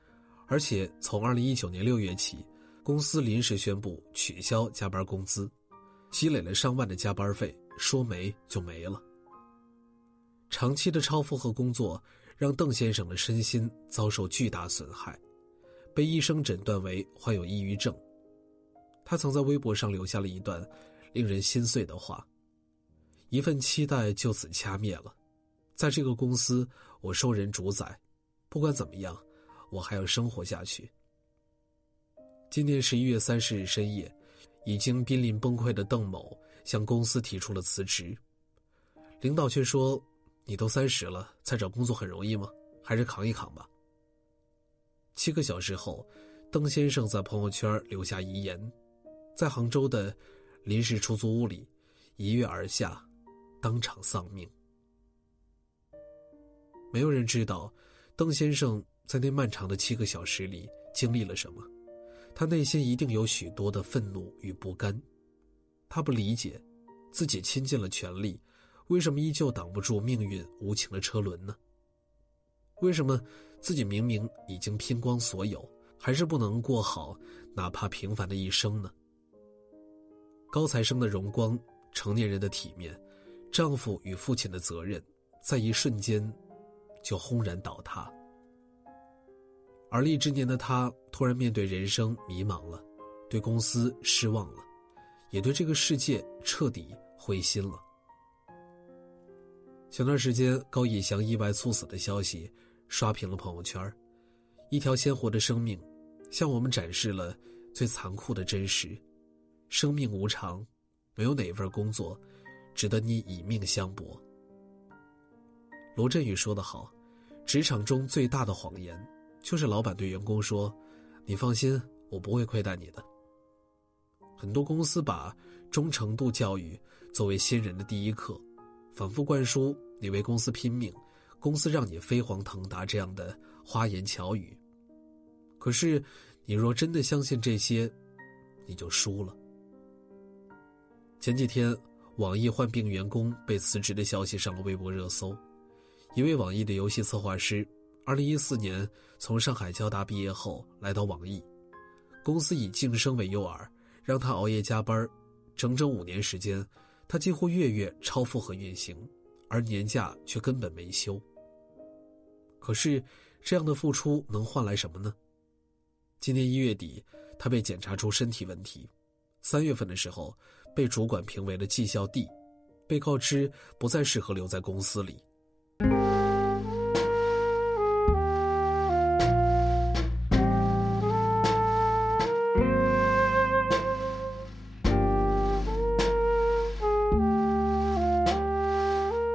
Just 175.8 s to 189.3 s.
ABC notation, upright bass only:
X:1
M:4/4
L:1/8
Q:"Swing" 1/4=53
K:Ablyd
V:1 name="Upright bass" clef=bass
A,,,4 E,,2 B,,,2 | =A,,,3 z _A,,,4 | G,,,4 D,,4 |]